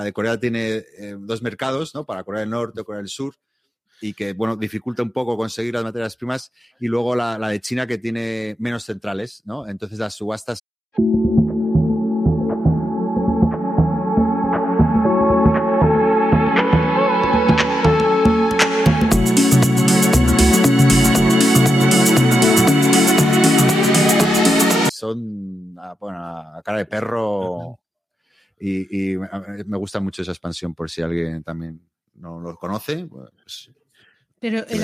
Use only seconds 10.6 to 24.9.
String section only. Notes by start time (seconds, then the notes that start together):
10.98 F#3 C#4 A4 G#5
19.12 E4 A4 C#5 F#5
23.18 D#5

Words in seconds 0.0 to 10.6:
de Corea tiene dos mercados, ¿no? Para Corea del Norte o Corea del Sur, y que, bueno, dificulta un poco conseguir las materias primas, y luego la, la de China que tiene menos centrales, ¿no? Entonces las subastas